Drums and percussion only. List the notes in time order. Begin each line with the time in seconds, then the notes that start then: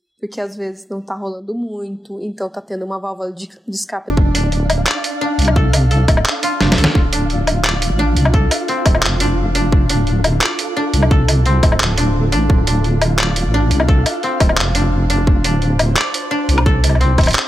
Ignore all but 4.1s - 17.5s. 4.17 kick
4.35 closed hi-hat
4.52 closed hi-hat
4.70 closed hi-hat, low woodblock
4.87 clap
5.04 closed hi-hat
5.39 closed hi-hat
5.42 closed hi-hat
5.45 closed hi-hat, low woodblock
5.56 kick
5.73 closed hi-hat, low woodblock
5.91 closed hi-hat
6.08 kick, closed hi-hat, low woodblock
6.17 low woodblock
6.26 clap
6.43 closed hi-hat
6.61 snare
6.72 snare
6.78 closed hi-hat
6.84 snare
6.95 kick
7.13 closed hi-hat
7.30 closed hi-hat
7.47 closed hi-hat, low woodblock
7.65 clap
7.82 closed hi-hat
8.17 closed hi-hat
8.25 low woodblock
8.34 kick
8.51 closed hi-hat, low woodblock
8.68 closed hi-hat
8.86 kick, closed hi-hat, low woodblock
8.95 low woodblock
9.03 clap
9.20 closed hi-hat
9.55 closed hi-hat
9.72 kick
9.89 closed hi-hat
10.07 closed hi-hat
10.24 closed hi-hat, low woodblock
10.41 clap
10.59 closed hi-hat
10.94 closed hi-hat
11.03 low woodblock
11.11 kick
11.28 closed hi-hat, low woodblock
11.46 closed hi-hat
11.63 kick, closed hi-hat, low woodblock
11.72 low woodblock
11.80 clap
11.98 closed hi-hat
12.32 closed hi-hat
12.50 kick
12.67 closed hi-hat
12.84 closed hi-hat
13.02 closed hi-hat, low woodblock
13.19 clap
13.36 closed hi-hat
13.71 closed hi-hat
13.80 low woodblock
13.89 kick
14.06 closed hi-hat, low woodblock
14.23 closed hi-hat
14.40 kick, closed hi-hat, low woodblock
14.49 low woodblock
14.58 clap
14.75 closed hi-hat
15.10 closed hi-hat
15.27 kick
15.44 closed hi-hat
15.62 closed hi-hat
15.79 closed hi-hat, low woodblock
15.97 clap
16.14 closed hi-hat
16.49 closed hi-hat
16.58 low woodblock
16.66 kick
16.84 closed hi-hat, low woodblock
16.89 low woodblock
16.95 low woodblock
17.01 closed hi-hat
17.18 kick, closed hi-hat, low woodblock
17.21 closed hi-hat
17.23 closed hi-hat
17.26 closed hi-hat, low woodblock
17.28 closed hi-hat
17.31 closed hi-hat
17.33 clap, closed hi-hat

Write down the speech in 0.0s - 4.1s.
porque às vezes não tá rolando muito, então tá tendo uma válvula de, de escape